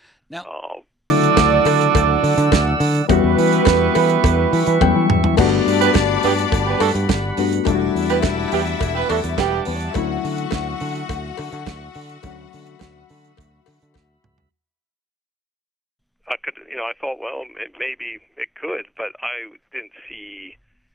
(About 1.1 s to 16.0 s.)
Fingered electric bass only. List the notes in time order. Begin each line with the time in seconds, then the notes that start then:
1.10 D3
1.38 D2
1.65 D3
1.95 D2
2.23 D3
2.37 D3
2.52 D2
2.80 D3
3.10 E2
3.24 E2
3.38 E3
3.66 E2
3.96 E3
4.24 E2
4.53 E3
4.67 E3
4.81 E2
4.96 E3
5.10 E2
5.24 E3
5.38 G1
5.67 G2
5.95 G1
6.24 G2
6.52 G1
6.81 G2
6.95 G2
7.10 G1
7.38 G2
7.67 E1
7.95 E2
8.23 E1
8.52 E2
8.81 E1
9.10 E2
9.24 E2
9.38 E1
9.67 E2
9.95 D2
10.24 D3
10.52 D2
10.81 D3
11.10 D2
11.39 D3
11.53 D3
11.67 D2
11.96 D3
12.24 D2
12.54 D3
12.81 D2
13.10 D3
13.38 D2
13.68 D3
13.82 D3
13.95 D2
14.25 C#2